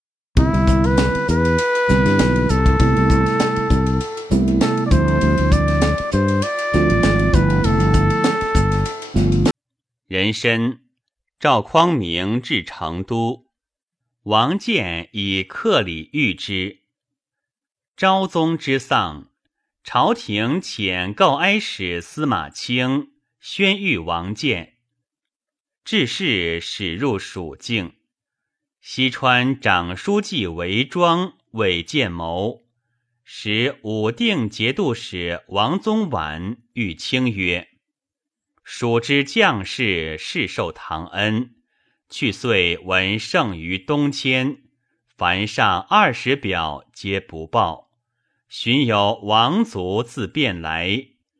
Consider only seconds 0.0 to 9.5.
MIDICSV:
0, 0, Header, 1, 6, 480
1, 0, Start_track
1, 0, Key_signature, 0, "major"
1, 0, Tempo, 605449
1, 296, Time_signature, 4, 2, 24, 8
1, 7539, End_track
2, 0, Start_track
2, 0, Title_t, "Trumpet"
2, 0, Program_c, 0, 56
2, 302, Note_on_c, 0, 64, 79
2, 678, Note_on_c, 0, 71, 85
2, 690, Note_off_c, 0, 64, 0
2, 1023, Note_off_c, 0, 71, 0
2, 1027, Note_on_c, 0, 71, 100
2, 1980, Note_on_c, 0, 69, 83
2, 1992, Note_off_c, 0, 71, 0
2, 3421, Note_off_c, 0, 69, 0
2, 3659, Note_on_c, 0, 69, 69
2, 3836, Note_off_c, 0, 69, 0
2, 3854, Note_on_c, 0, 74, 54
2, 3896, Note_on_c, 0, 72, 83
2, 3908, Note_off_c, 0, 74, 0
2, 4378, Note_on_c, 0, 74, 81
2, 4390, Note_off_c, 0, 72, 0
2, 4853, Note_off_c, 0, 74, 0
2, 4858, Note_on_c, 0, 72, 73
2, 5099, Note_on_c, 0, 74, 88
2, 5111, Note_off_c, 0, 72, 0
2, 5823, Note_on_c, 0, 71, 76
2, 5835, Note_off_c, 0, 74, 0
2, 6065, Note_on_c, 0, 69, 87
2, 6077, Note_off_c, 0, 71, 0
2, 7289, Note_off_c, 0, 69, 0
2, 7506, Note_on_c, 0, 69, 69
2, 7539, Note_off_c, 0, 69, 0
2, 7539, End_track
3, 0, Start_track
3, 0, Title_t, "Tine electric piano"
3, 0, Program_c, 1, 4
3, 287, Note_on_c, 1, 50, 59
3, 287, Note_on_c, 1, 55, 52
3, 295, Note_on_c, 1, 60, 55
3, 296, Note_on_c, 1, 59, 49
3, 301, Note_on_c, 1, 64, 60
3, 965, Note_off_c, 1, 50, 0
3, 965, Note_off_c, 1, 55, 0
3, 970, Note_off_c, 1, 59, 0
3, 970, Note_off_c, 1, 60, 0
3, 972, Note_off_c, 1, 64, 0
3, 1492, Note_on_c, 1, 50, 62
3, 1496, Note_on_c, 1, 55, 55
3, 1498, Note_on_c, 1, 59, 57
3, 1500, Note_on_c, 1, 60, 55
3, 1505, Note_on_c, 1, 64, 64
3, 1999, Note_off_c, 1, 50, 0
3, 2001, Note_off_c, 1, 55, 0
3, 2002, Note_off_c, 1, 59, 0
3, 2003, Note_off_c, 1, 60, 0
3, 2005, Note_off_c, 1, 64, 0
3, 2212, Note_on_c, 1, 48, 61
3, 2215, Note_on_c, 1, 55, 52
3, 2219, Note_on_c, 1, 57, 51
3, 2223, Note_on_c, 1, 59, 56
3, 2226, Note_on_c, 1, 64, 66
3, 2889, Note_off_c, 1, 48, 0
3, 2891, Note_off_c, 1, 55, 0
3, 2892, Note_off_c, 1, 57, 0
3, 2894, Note_off_c, 1, 59, 0
3, 2896, Note_off_c, 1, 64, 0
3, 3414, Note_on_c, 1, 48, 73
3, 3418, Note_on_c, 1, 57, 66
3, 3419, Note_on_c, 1, 55, 66
3, 3421, Note_on_c, 1, 59, 67
3, 3427, Note_on_c, 1, 64, 81
3, 3883, Note_off_c, 1, 55, 0
3, 3885, Note_off_c, 1, 57, 0
3, 3891, Note_off_c, 1, 64, 0
3, 3892, Note_on_c, 1, 53, 67
3, 3892, Note_on_c, 1, 55, 58
3, 3894, Note_on_c, 1, 57, 57
3, 3897, Note_off_c, 1, 48, 0
3, 3898, Note_on_c, 1, 60, 57
3, 3901, Note_off_c, 1, 59, 0
3, 3901, Note_on_c, 1, 64, 71
3, 4668, Note_off_c, 1, 53, 0
3, 4668, Note_off_c, 1, 55, 0
3, 4669, Note_off_c, 1, 57, 0
3, 4671, Note_off_c, 1, 60, 0
3, 4673, Note_off_c, 1, 64, 0
3, 5338, Note_on_c, 1, 53, 62
3, 5340, Note_on_c, 1, 55, 57
3, 5345, Note_on_c, 1, 57, 56
3, 5346, Note_on_c, 1, 60, 56
3, 5346, Note_on_c, 1, 65, 69
3, 5798, Note_off_c, 1, 53, 0
3, 5803, Note_off_c, 1, 57, 0
3, 5806, Note_on_c, 1, 50, 62
3, 5807, Note_on_c, 1, 53, 57
3, 5812, Note_on_c, 1, 57, 58
3, 5818, Note_on_c, 1, 59, 54
3, 5818, Note_on_c, 1, 64, 66
3, 5819, Note_off_c, 1, 55, 0
3, 5823, Note_off_c, 1, 60, 0
3, 5823, Note_off_c, 1, 65, 0
3, 6584, Note_off_c, 1, 50, 0
3, 6585, Note_off_c, 1, 53, 0
3, 6587, Note_off_c, 1, 57, 0
3, 6590, Note_off_c, 1, 59, 0
3, 6590, Note_off_c, 1, 64, 0
3, 7248, Note_on_c, 1, 50, 73
3, 7252, Note_on_c, 1, 53, 64
3, 7255, Note_on_c, 1, 57, 65
3, 7257, Note_on_c, 1, 59, 67
3, 7259, Note_on_c, 1, 65, 81
3, 7539, Note_off_c, 1, 50, 0
3, 7539, Note_off_c, 1, 53, 0
3, 7539, Note_off_c, 1, 57, 0
3, 7539, Note_off_c, 1, 59, 0
3, 7539, Note_off_c, 1, 65, 0
3, 7539, End_track
4, 0, Start_track
4, 0, Title_t, "Fretless electric bass"
4, 0, Program_c, 2, 35
4, 293, Note_on_c, 2, 36, 76
4, 412, Note_off_c, 2, 36, 0
4, 425, Note_on_c, 2, 36, 62
4, 858, Note_off_c, 2, 36, 0
4, 1020, Note_on_c, 2, 40, 68
4, 1235, Note_off_c, 2, 40, 0
4, 1505, Note_on_c, 2, 36, 76
4, 1619, Note_off_c, 2, 36, 0
4, 1634, Note_on_c, 2, 43, 66
4, 1730, Note_off_c, 2, 43, 0
4, 1744, Note_on_c, 2, 35, 78
4, 1958, Note_off_c, 2, 35, 0
4, 1984, Note_on_c, 2, 36, 78
4, 2198, Note_off_c, 2, 36, 0
4, 2219, Note_on_c, 2, 36, 90
4, 2336, Note_off_c, 2, 36, 0
4, 2359, Note_on_c, 2, 36, 67
4, 2571, Note_off_c, 2, 36, 0
4, 2938, Note_on_c, 2, 36, 70
4, 3155, Note_off_c, 2, 36, 0
4, 3422, Note_on_c, 2, 36, 82
4, 3637, Note_off_c, 2, 36, 0
4, 3896, Note_on_c, 2, 38, 86
4, 4114, Note_off_c, 2, 38, 0
4, 4144, Note_on_c, 2, 38, 79
4, 4260, Note_off_c, 2, 38, 0
4, 4275, Note_on_c, 2, 38, 65
4, 4705, Note_off_c, 2, 38, 0
4, 4864, Note_on_c, 2, 43, 75
4, 5078, Note_off_c, 2, 43, 0
4, 5345, Note_on_c, 2, 38, 69
4, 5460, Note_off_c, 2, 38, 0
4, 5471, Note_on_c, 2, 33, 75
4, 5569, Note_off_c, 2, 33, 0
4, 5584, Note_on_c, 2, 32, 77
4, 5798, Note_off_c, 2, 32, 0
4, 5816, Note_on_c, 2, 31, 84
4, 6033, Note_off_c, 2, 31, 0
4, 6064, Note_on_c, 2, 29, 89
4, 6196, Note_off_c, 2, 29, 0
4, 6196, Note_on_c, 2, 31, 64
4, 6409, Note_off_c, 2, 31, 0
4, 6779, Note_on_c, 2, 31, 66
4, 6994, Note_off_c, 2, 31, 0
4, 7260, Note_on_c, 2, 31, 78
4, 7475, Note_off_c, 2, 31, 0
4, 7539, End_track
5, 0, Start_track
5, 0, Title_t, "Muted fretless electric bass strokes"
5, 913, Note_on_c, 9, 29, 29
5, 992, Note_off_c, 9, 29, 0
5, 2831, Note_on_c, 9, 29, 31
5, 2911, Note_off_c, 9, 29, 0
5, 4755, Note_on_c, 9, 29, 32
5, 4835, Note_off_c, 9, 29, 0
5, 6674, Note_on_c, 9, 29, 31
5, 6753, Note_off_c, 9, 29, 0
5, 7539, End_track
6, 0, Start_track
6, 0, Title_t, "Drums"
6, 291, Note_on_c, 9, 51, 64
6, 293, Note_on_c, 9, 36, 84
6, 371, Note_off_c, 9, 51, 0
6, 372, Note_off_c, 9, 36, 0
6, 428, Note_on_c, 9, 51, 50
6, 508, Note_off_c, 9, 51, 0
6, 534, Note_on_c, 9, 36, 66
6, 535, Note_on_c, 9, 44, 74
6, 614, Note_off_c, 9, 36, 0
6, 615, Note_off_c, 9, 44, 0
6, 666, Note_on_c, 9, 51, 52
6, 745, Note_off_c, 9, 51, 0
6, 773, Note_on_c, 9, 51, 72
6, 776, Note_on_c, 9, 38, 95
6, 852, Note_off_c, 9, 51, 0
6, 856, Note_off_c, 9, 38, 0
6, 910, Note_on_c, 9, 51, 55
6, 989, Note_off_c, 9, 51, 0
6, 1017, Note_on_c, 9, 44, 70
6, 1096, Note_off_c, 9, 44, 0
6, 1149, Note_on_c, 9, 51, 53
6, 1228, Note_off_c, 9, 51, 0
6, 1255, Note_on_c, 9, 51, 74
6, 1335, Note_off_c, 9, 51, 0
6, 1386, Note_on_c, 9, 51, 52
6, 1466, Note_off_c, 9, 51, 0
6, 1497, Note_on_c, 9, 44, 67
6, 1501, Note_on_c, 9, 38, 26
6, 1577, Note_off_c, 9, 44, 0
6, 1581, Note_off_c, 9, 38, 0
6, 1629, Note_on_c, 9, 51, 52
6, 1633, Note_on_c, 9, 38, 23
6, 1708, Note_off_c, 9, 51, 0
6, 1712, Note_off_c, 9, 38, 0
6, 1737, Note_on_c, 9, 51, 70
6, 1741, Note_on_c, 9, 38, 86
6, 1816, Note_off_c, 9, 51, 0
6, 1820, Note_off_c, 9, 38, 0
6, 1869, Note_on_c, 9, 51, 53
6, 1948, Note_off_c, 9, 51, 0
6, 1975, Note_on_c, 9, 44, 71
6, 2054, Note_off_c, 9, 44, 0
6, 2107, Note_on_c, 9, 36, 72
6, 2110, Note_on_c, 9, 51, 51
6, 2186, Note_off_c, 9, 36, 0
6, 2189, Note_off_c, 9, 51, 0
6, 2217, Note_on_c, 9, 36, 84
6, 2218, Note_on_c, 9, 51, 69
6, 2297, Note_off_c, 9, 36, 0
6, 2297, Note_off_c, 9, 51, 0
6, 2351, Note_on_c, 9, 51, 49
6, 2430, Note_off_c, 9, 51, 0
6, 2457, Note_on_c, 9, 36, 69
6, 2460, Note_on_c, 9, 44, 67
6, 2536, Note_off_c, 9, 36, 0
6, 2539, Note_off_c, 9, 44, 0
6, 2586, Note_on_c, 9, 51, 54
6, 2590, Note_on_c, 9, 38, 26
6, 2666, Note_off_c, 9, 51, 0
6, 2670, Note_off_c, 9, 38, 0
6, 2692, Note_on_c, 9, 51, 70
6, 2696, Note_on_c, 9, 38, 96
6, 2772, Note_off_c, 9, 51, 0
6, 2776, Note_off_c, 9, 38, 0
6, 2824, Note_on_c, 9, 51, 54
6, 2904, Note_off_c, 9, 51, 0
6, 2936, Note_on_c, 9, 36, 63
6, 2937, Note_on_c, 9, 44, 73
6, 3015, Note_off_c, 9, 36, 0
6, 3016, Note_off_c, 9, 44, 0
6, 3063, Note_on_c, 9, 51, 48
6, 3143, Note_off_c, 9, 51, 0
6, 3175, Note_on_c, 9, 51, 69
6, 3255, Note_off_c, 9, 51, 0
6, 3307, Note_on_c, 9, 51, 47
6, 3386, Note_off_c, 9, 51, 0
6, 3415, Note_on_c, 9, 44, 68
6, 3494, Note_off_c, 9, 44, 0
6, 3548, Note_on_c, 9, 51, 44
6, 3628, Note_off_c, 9, 51, 0
6, 3653, Note_on_c, 9, 51, 63
6, 3657, Note_on_c, 9, 38, 87
6, 3732, Note_off_c, 9, 51, 0
6, 3736, Note_off_c, 9, 38, 0
6, 3784, Note_on_c, 9, 51, 50
6, 3864, Note_off_c, 9, 51, 0
6, 3893, Note_on_c, 9, 44, 71
6, 3895, Note_on_c, 9, 36, 86
6, 3973, Note_off_c, 9, 44, 0
6, 3974, Note_off_c, 9, 36, 0
6, 4027, Note_on_c, 9, 51, 47
6, 4106, Note_off_c, 9, 51, 0
6, 4132, Note_on_c, 9, 51, 68
6, 4211, Note_off_c, 9, 51, 0
6, 4261, Note_on_c, 9, 51, 53
6, 4341, Note_off_c, 9, 51, 0
6, 4374, Note_on_c, 9, 36, 69
6, 4374, Note_on_c, 9, 44, 78
6, 4453, Note_off_c, 9, 44, 0
6, 4454, Note_off_c, 9, 36, 0
6, 4503, Note_on_c, 9, 51, 54
6, 4507, Note_on_c, 9, 38, 29
6, 4582, Note_off_c, 9, 51, 0
6, 4586, Note_off_c, 9, 38, 0
6, 4610, Note_on_c, 9, 51, 72
6, 4614, Note_on_c, 9, 38, 96
6, 4689, Note_off_c, 9, 51, 0
6, 4693, Note_off_c, 9, 38, 0
6, 4740, Note_on_c, 9, 51, 58
6, 4819, Note_off_c, 9, 51, 0
6, 4848, Note_on_c, 9, 44, 75
6, 4928, Note_off_c, 9, 44, 0
6, 4981, Note_on_c, 9, 51, 53
6, 5060, Note_off_c, 9, 51, 0
6, 5090, Note_on_c, 9, 51, 77
6, 5169, Note_off_c, 9, 51, 0
6, 5220, Note_on_c, 9, 51, 52
6, 5299, Note_off_c, 9, 51, 0
6, 5336, Note_on_c, 9, 44, 69
6, 5340, Note_on_c, 9, 38, 26
6, 5415, Note_off_c, 9, 44, 0
6, 5419, Note_off_c, 9, 38, 0
6, 5468, Note_on_c, 9, 51, 47
6, 5547, Note_off_c, 9, 51, 0
6, 5574, Note_on_c, 9, 51, 74
6, 5578, Note_on_c, 9, 38, 89
6, 5653, Note_off_c, 9, 51, 0
6, 5657, Note_off_c, 9, 38, 0
6, 5703, Note_on_c, 9, 51, 53
6, 5782, Note_off_c, 9, 51, 0
6, 5816, Note_on_c, 9, 36, 88
6, 5816, Note_on_c, 9, 44, 67
6, 5895, Note_off_c, 9, 36, 0
6, 5895, Note_off_c, 9, 44, 0
6, 5945, Note_on_c, 9, 51, 56
6, 6025, Note_off_c, 9, 51, 0
6, 6057, Note_on_c, 9, 51, 74
6, 6136, Note_off_c, 9, 51, 0
6, 6183, Note_on_c, 9, 51, 53
6, 6263, Note_off_c, 9, 51, 0
6, 6292, Note_on_c, 9, 44, 70
6, 6295, Note_on_c, 9, 36, 61
6, 6371, Note_off_c, 9, 44, 0
6, 6375, Note_off_c, 9, 36, 0
6, 6423, Note_on_c, 9, 51, 57
6, 6502, Note_off_c, 9, 51, 0
6, 6531, Note_on_c, 9, 51, 74
6, 6535, Note_on_c, 9, 38, 97
6, 6611, Note_off_c, 9, 51, 0
6, 6615, Note_off_c, 9, 38, 0
6, 6667, Note_on_c, 9, 51, 56
6, 6671, Note_on_c, 9, 38, 28
6, 6746, Note_off_c, 9, 51, 0
6, 6750, Note_off_c, 9, 38, 0
6, 6777, Note_on_c, 9, 36, 57
6, 6780, Note_on_c, 9, 44, 71
6, 6857, Note_off_c, 9, 36, 0
6, 6859, Note_off_c, 9, 44, 0
6, 6910, Note_on_c, 9, 51, 51
6, 6914, Note_on_c, 9, 38, 28
6, 6989, Note_off_c, 9, 51, 0
6, 6993, Note_off_c, 9, 38, 0
6, 7020, Note_on_c, 9, 51, 70
6, 7099, Note_off_c, 9, 51, 0
6, 7150, Note_on_c, 9, 51, 51
6, 7229, Note_off_c, 9, 51, 0
6, 7262, Note_on_c, 9, 44, 67
6, 7266, Note_on_c, 9, 38, 26
6, 7341, Note_off_c, 9, 44, 0
6, 7345, Note_off_c, 9, 38, 0
6, 7388, Note_on_c, 9, 51, 45
6, 7468, Note_off_c, 9, 51, 0
6, 7495, Note_on_c, 9, 51, 65
6, 7499, Note_on_c, 9, 38, 88
6, 7539, Note_off_c, 9, 38, 0
6, 7539, Note_off_c, 9, 51, 0
6, 7539, End_track
0, 0, End_of_file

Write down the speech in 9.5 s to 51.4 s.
人参，赵匡明至成都，王建以客礼遇之。昭宗之丧，朝廷遣告哀使司马清宣谕王建。致仕使入蜀境，西川长书记韦庄为建谋，使武定节度使王宗婉谕清曰：“蜀之将士世受唐恩，去岁闻胜于东迁，凡上二十表皆不报。寻有王族自便来，